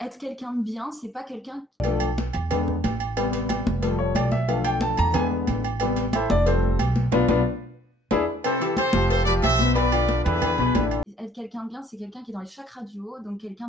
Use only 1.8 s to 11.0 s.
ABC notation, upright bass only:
X:1
M:4/4
L:1/8
Q:1/4=182
K:Am
V:1 name="Upright bass" clef=bass
B,,,3 E,,3 A,,,2- | A,,,3 F,,,3 B,,,2- | B,,,3 E,,3 A,,,2- | A,,,3 F,,,3 B,,,2 |
B,,, B,,, z4 E,, z | z3 F,,,3 B,,,2- | B,,,3 E,,2 B,,, A,,,2 |]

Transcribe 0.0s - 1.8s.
Être quelqu'un de bien, c'est pas quelqu'un.